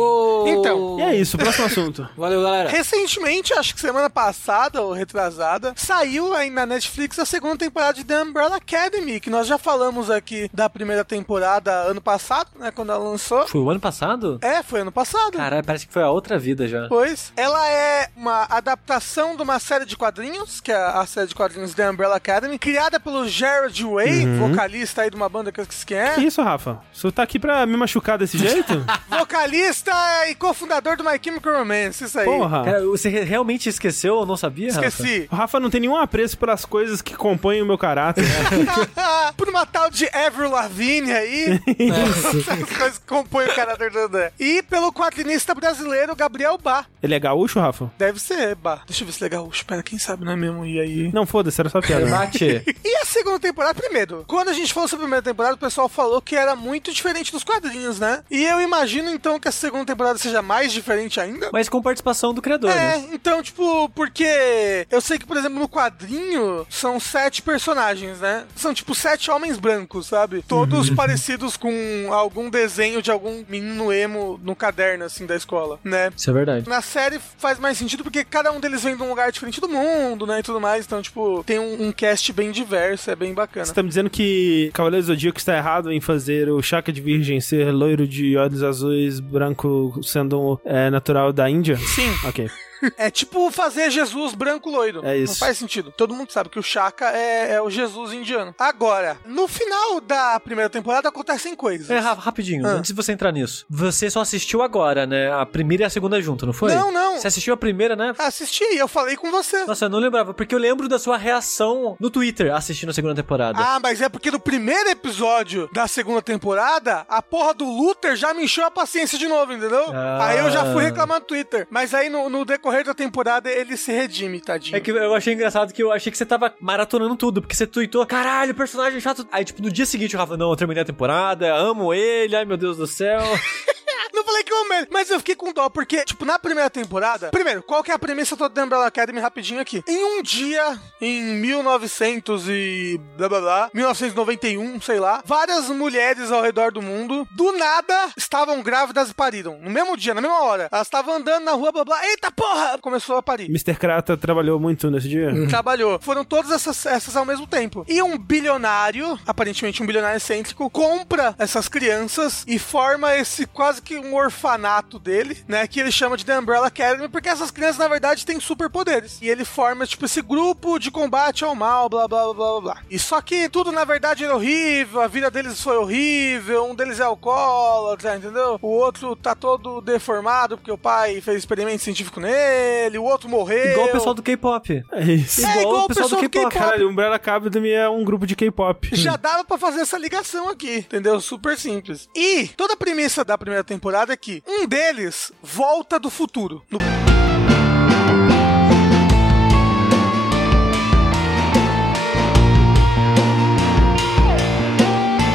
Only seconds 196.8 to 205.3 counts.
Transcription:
Already playing: picked electric bass A#1, clean electric guitar A#2 F3, tanpura A#2 F3 A3 C4 E4
196.88 lead electric guitar G5
197.07 picked electric bass A#1, clean electric guitar A#2 F3 A#3, lead electric guitar F5, kick, ride, high conga, low conga
197.28 lead electric guitar E5, high conga
197.35 tanpura A2
197.47 picked electric bass D2, clean electric guitar D3 A3 D4, lead electric guitar F5, snare, high conga
197.88 picked electric bass G2, clean electric guitar G3 D4 G4, snare
198.07 mid tom, high conga
198.27 picked electric bass F2, clean electric guitar F3 C4 F4, snare, high conga
198.32 lead electric guitar G4
198.49 high conga
198.58 tanpura A3
198.69 lead electric guitar A4, snare, low conga
198.89 snare, low conga
199.09 picked electric bass A1, clean electric guitar A2, lead electric guitar A4, kick, ride
199.30 kick
199.50 clean electric guitar A3, lead electric guitar C#5, kick, ride
199.71 picked electric bass G2
199.91 clean electric guitar D4, snare, ride
200.12 snare
200.32 picked electric bass A1, clean electric guitar A3, lead electric guitar D5, ride
200.52 kick
200.72 clean electric guitar E4, ride
200.93 picked electric bass E2, kick
201.12 clean electric guitar D4, lead electric guitar A#4, ride
201.35 snare
201.52 picked electric bass A1, clean electric guitar A3, lead electric guitar A4, snare, ride
201.93 clean electric guitar D4, lead electric guitar A#4, ride
202.15 picked electric bass A1, snare
202.34 picked electric bass A#1, clean electric guitar A#2, kick, ride
202.55 kick
202.75 clean electric guitar A#3, kick, ride
202.97 picked electric bass A#2
203.15 clean electric guitar D4, snare, ride
203.37 snare
203.56 picked electric bass F2, clean electric guitar A#3, snare, ride
203.77 kick
203.95 clean electric guitar F4, ride
204.18 picked electric bass A#1, kick
204.37 clean electric guitar D4, ride
204.59 picked electric bass A#2
204.78 clean electric guitar A#3, lead electric guitar G4, snare, ride
205.19 picked electric bass A1, clean electric guitar D4, lead electric guitar A4, ride

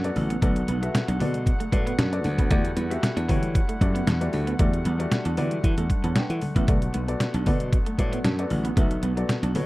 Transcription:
Already playing: woodwind section D3 F#3 A3 B3 F#5
0.04 grand piano B3 F#4 A4 D5, closed hi-hat, muted conga
0.16 slap bass A1, muted clean electric guitar stroke, open hi-hat, high conga, low conga
0.30 clean electric guitar B3, closed hi-hat
0.42 slap bass B1, woodwind section C#3, clean electric guitar A3, grand piano B3 F#4 A4 D5, kick, closed hi-hat, low conga
0.55 closed hi-hat, muted conga
0.68 slap bass B1, clean electric guitar B3, closed hi-hat, high conga
0.82 grand piano B3 F#4 A4 E5, muted clean electric guitar stroke, closed hi-hat
0.94 muted clean electric guitar stroke, snare, closed hi-hat
1.08 slap bass B1, clean electric guitar D4, closed hi-hat
1.20 slap bass B2, grand piano B3 F#4 A4 D5, clean electric guitar B3, open hi-hat, low conga
1.34 closed hi-hat, high conga
1.46 kick, closed hi-hat, muted conga
1.60 clean electric guitar A3, closed hi-hat, muted conga
1.72 slap bass A2, grand piano B3 F#4 A4 D5, muted clean electric guitar stroke, kick, closed hi-hat, high conga
1.87 clean electric guitar B3, closed hi-hat
1.98 slap bass F#2, clean electric guitar D4, snare, closed hi-hat, muted conga, high conga
2.12 grand piano B3 F#4 A4 D5, closed hi-hat
2.24 slap bass D2, muted clean electric guitar stroke, open hi-hat, high conga, low conga
2.38 clean electric guitar B3, kick, closed hi-hat
2.50 slap bass E2, woodwind section G3 E4, grand piano A3 F#4 G4 D5, clean electric guitar A3, kick, closed hi-hat, muted conga, low conga
2.64 closed hi-hat, muted conga
2.76 slap bass E2, clean electric guitar B3, closed hi-hat, high conga
2.90 grand piano A3 F#4 G4 E5, muted clean electric guitar stroke, closed hi-hat
3.03 muted clean electric guitar stroke, snare, closed hi-hat
3.17 slap bass E2, clean electric guitar D4, closed hi-hat, muted conga
3.29 slap bass E3, grand piano A3 F#4 G4 C#5, clean electric guitar B3, kick, open hi-hat, low conga
3.43 closed hi-hat, high conga
3.54 kick, closed hi-hat, muted conga
3.69 clean electric guitar A3, closed hi-hat, muted conga
3.81 slap bass F#2, grand piano A3 F#4 G4 D5, muted clean electric guitar stroke, kick, closed hi-hat, high conga
3.95 clean electric guitar B3, closed hi-hat
4.07 slap bass E2, clean electric guitar D4, snare, closed hi-hat, muted conga, high conga
4.21 grand piano A3 F#4 G4 D5, closed hi-hat, muted conga
4.33 slap bass D2, muted clean electric guitar stroke, open hi-hat, high conga, low conga
4.47 clean electric guitar B3, closed hi-hat
4.59 slap bass E2, grand piano A3 F#4 G4 D5, clean electric guitar A3, woodwind section D4, kick, closed hi-hat, low conga
4.74 closed hi-hat
4.85 slap bass E2, clean electric guitar B3, closed hi-hat, high conga
4.99 grand piano A3 F#4 G4 D5, muted clean electric guitar stroke, closed hi-hat
5.12 muted clean electric guitar stroke, snare, closed hi-hat, muted conga
5.25 slap bass E2, clean electric guitar D4, closed hi-hat
5.37 slap bass E3, grand piano A3 F#4 G4 D5, clean electric guitar B3, open hi-hat, low conga
5.51 closed hi-hat, high conga
5.63 slap bass E3, kick, closed hi-hat, muted conga
5.78 slap bass E2, clean electric guitar A3, closed hi-hat
5.90 muted clean electric guitar stroke, kick, closed hi-hat, high conga
6.04 slap bass E2, clean electric guitar B3, grand piano C#5 A5, closed hi-hat
6.16 clean electric guitar D4, grand piano B4 G5, snare, closed hi-hat, muted conga, high conga
6.30 slap bass E3, grand piano A4 F#5, closed hi-hat
6.41 muted clean electric guitar stroke, open hi-hat, high conga, low conga
6.56 slap bass A1, clean electric guitar B3, grand piano G4 E5, kick, closed hi-hat
6.67 slap bass B1, woodwind section F#3 B3, clean electric guitar A3, grand piano B3 F#4 A4 D5, kick, closed hi-hat, muted conga, low conga
6.82 closed hi-hat, muted conga
6.94 slap bass B1, clean electric guitar B3, closed hi-hat, high conga
7.08 grand piano B3 F#4 A4 D5, muted clean electric guitar stroke, closed hi-hat
7.20 muted clean electric guitar stroke, snare, closed hi-hat
7.34 slap bass B1, clean electric guitar D4, closed hi-hat
7.46 slap bass B2, grand piano B3 F#4 A4 D5, clean electric guitar B3, kick, open hi-hat, low conga
7.60 closed hi-hat, high conga
7.73 kick, closed hi-hat
7.86 clean electric guitar A3, closed hi-hat, muted conga
7.98 slap bass A2, grand piano B3 F#4 A4 D5, muted clean electric guitar stroke, kick, closed hi-hat, high conga
8.12 clean electric guitar B3, closed hi-hat
8.24 slap bass F#2, clean electric guitar D4, snare, closed hi-hat, high conga
8.38 grand piano B3 F#4 A4 D5, closed hi-hat, muted conga
8.50 slap bass A1, muted clean electric guitar stroke, open hi-hat, high conga, low conga
8.65 clean electric guitar B3, closed hi-hat
8.77 slap bass B1, clean electric guitar A3, grand piano B3 F#4 A4 E5, kick, closed hi-hat, low conga
8.91 closed hi-hat
9.03 slap bass B1, clean electric guitar B3, closed hi-hat, high conga
9.17 grand piano B3 F#4 A4 D5, muted clean electric guitar stroke, closed hi-hat
9.29 muted clean electric guitar stroke, snare, closed hi-hat
9.43 slap bass B1, clean electric guitar D4, closed hi-hat, muted conga
9.55 slap bass B2, grand piano B3 F#4 A4 C#5, clean electric guitar B3, open hi-hat, low conga

